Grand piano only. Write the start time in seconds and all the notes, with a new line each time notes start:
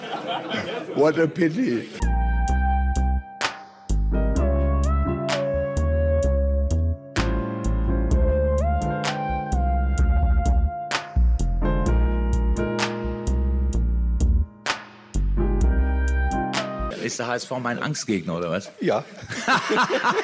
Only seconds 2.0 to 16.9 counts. Already playing: C3 G3 A#4 D#5
4.11 C3 G3 A#4 D#5
4.35 C#3 G3 F4 E5
5.05 C#3 G3 F4 E5
7.16 A2 G3 C#4 F4 C5
7.87 A2 G3 C#4 F4 C5
8.10 D3 G#3 F4 C5
8.81 D3 G#3 F4 B4
8.90 C5
11.62 D3 G#3 F4 C5
11.85 A#2 G#3 D#4 A#4
12.56 A#2 G#3 D#4 A#4
15.37 A#2 G#3 D#4 G4
15.60 C3 G3 D#4 A#4
16.30 C3 G3 D#4 F4